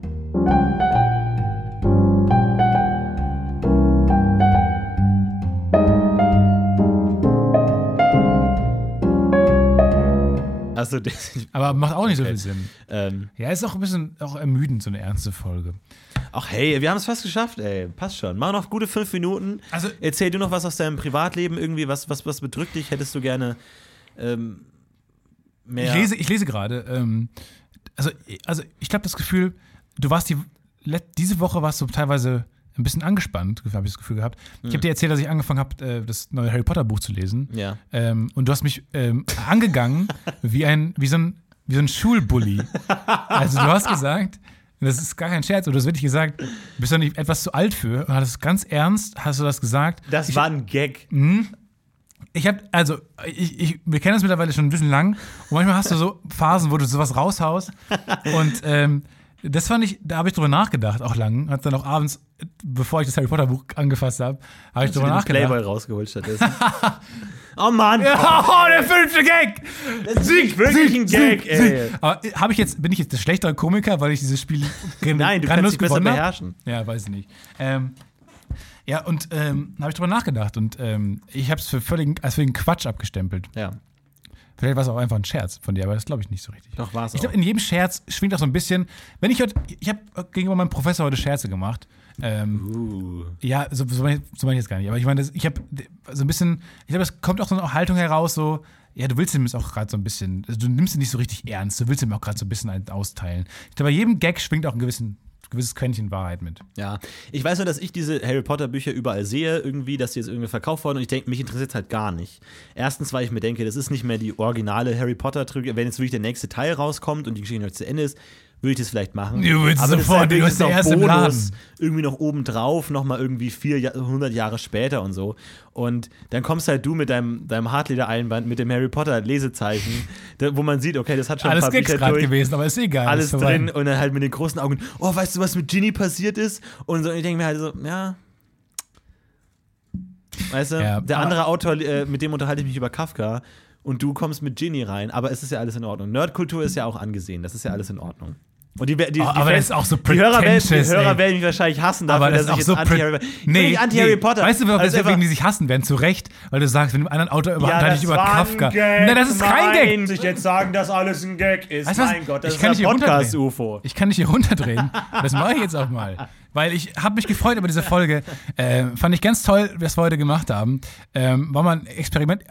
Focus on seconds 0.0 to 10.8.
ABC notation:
X:1
M:4/4
L:1/8
Q:"Swing" 1/4=134
K:Ebmix
V:1 name="Grand piano"
z2 [_g=g] _g [g=g]3 z | z2 g _g =g3 z | z2 g _g =g3 z | z e2 f3 z2 |
z e2 f3 z2 | z d2 e3 z2 |]
V:2 name="Grand piano" clef=bass
z [F,G,D] z6 | [F,G,D]8 | [=E,B,D]3 z4 z | z [G,A,E]3 z2 [G,A,E] z |
[=D,A,C]4 [D,A,C] z3 | [F,G,D]8 |]
V:3 name="Upright bass" clef=bass
E,,2 D,, z B,,,2 A,,,2 | G,,,2 B,,,2 E,,2 D,,2 | C,,2 G,,2 =E,, z G,, z | F,,2 A,,2 G,,2 F,,2 |
B,,,2 A,,,2 C,,2 B,,,2 | E,,2 C,,2 D,,2 E,,2 |]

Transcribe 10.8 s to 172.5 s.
Achso, das, Aber macht auch nicht so Okay. viel Sinn. ähm, Ja, ist auch ein bisschen auch ermüdend, so eine ernste Folge. Ach hey, wir haben es fast geschafft, ey. Passt schon. Mach noch gute fünf Minuten. Also- Erzähl du noch was aus deinem Privatleben irgendwie, was, was, was bedrückt dich? Hättest du gerne ähm, mehr. Ich lese, ich lese gerade, ähm, also, also ich glaube das Gefühl, du warst die, diese Woche warst du teilweise ein bisschen angespannt, habe ich das Gefühl gehabt. Ich habe dir erzählt, dass ich angefangen habe, äh, das neue Harry Potter Buch zu lesen. Ja. Ähm, und du hast mich ähm, angegangen wie ein, wie so ein, wie so ein Schulbully. Also du hast gesagt, und das ist gar kein Scherz, oder du hast wirklich gesagt, du bist doch nicht etwas zu alt für. Und hattest ganz ernst, hast du das gesagt. Das ich, war ein Gag. ich habe, also, ich, ich, wir kennen das mittlerweile schon ein bisschen lang. Und manchmal hast du so Phasen, wo du sowas raushaust. und ähm, Das fand ich, da habe ich drüber nachgedacht, auch lang. Hat dann auch abends, bevor ich das Harry Potter Buch angefasst habe, habe ich drüber den nachgedacht. Playboy rausgeholt stattdessen. oh Mann! Oh, der fünfte Gag! Das ist wirklich ein Gag, ey. Aber äh, habe ich jetzt, bin ich jetzt der schlechtere Komiker, weil ich dieses Spiel Nein, du kannst dich besser hab? beherrschen. Ja, weiß ich nicht. Ähm, ja, und ähm, habe ich drüber nachgedacht und ähm, ich habe es für völligen, als völligen Quatsch abgestempelt. Ja, Vielleicht war es auch einfach ein Scherz von dir, aber das glaube ich nicht so richtig. doch war es Ich auch. glaube, in jedem Scherz schwingt auch so ein bisschen. Wenn ich heute, ich habe gegenüber meinem Professor heute Scherze gemacht. Ähm, Uh. ja, so, so meine ich so meine ich jetzt gar nicht. Aber ich meine, ich habe so ein bisschen, ich glaube, es kommt auch so eine Haltung heraus, so, ja, du willst ihm jetzt auch gerade so ein bisschen, also du nimmst ihn nicht so richtig ernst, du willst ihm auch gerade so ein bisschen einen austeilen. Ich glaube, bei jedem Gag schwingt auch ein gewissen, gewisses Quäntchen Wahrheit mit. Ja, ich weiß nur, dass ich diese Harry Potter Bücher überall sehe, irgendwie, dass die jetzt irgendwie verkauft wurden und ich denke, mich interessiert halt gar nicht. Erstens, weil ich mir denke, das ist nicht mehr die originale Harry Potter Trilogie. Wenn jetzt wirklich der nächste Teil rauskommt und die Geschichte noch zu Ende ist, würde ich das vielleicht machen. Du würdest Aber das ist sofort, halt noch Bonus, irgendwie noch obendrauf, nochmal irgendwie vier, Jahr- 100 Jahre später und so. Und dann kommst halt du mit deinem, deinem Hartleder-Einband, mit dem Harry Potter Lesezeichen, da, wo man sieht, okay, das hat schon Alles ein paar Bücher durch gewesen, aber ist egal. alles ist drin und dann halt mit den großen Augen, oh, weißt du, was mit Ginny passiert ist? Und so, und ich denke mir halt so, ja. Weißt du, Ja, der andere Autor, äh, mit dem unterhalte ich mich über Kafka und du kommst mit Ginny rein, aber es ist ja alles in Ordnung. Nerdkultur ist ja auch angesehen, das ist ja alles in Ordnung. Und die, die, die, Oh, aber Fans- das ist auch so die Hörer, werden, die Hörer werden mich wahrscheinlich hassen dafür, Aber das dass ist ich auch jetzt so anti-Harry ich bin nicht anti-Harry Potter. Weißt du, Also weswegen einfach- die sich hassen werden? Zu Recht, weil du sagst, mit einem anderen Autor über, ja, ich über Kafka. Nein, das ist kein Gag. Nein, sich jetzt sagen, dass alles ein Gag ist. Weißt du was? mein Gott, das Ich kann ist ein Podcast-UFO. Ich kann dich hier runterdrehen. Das mache ich jetzt auch mal. Weil ich habe mich gefreut über diese Folge. Äh, fand ich ganz toll, was wir heute gemacht haben. Ähm, war mal ein Experiment.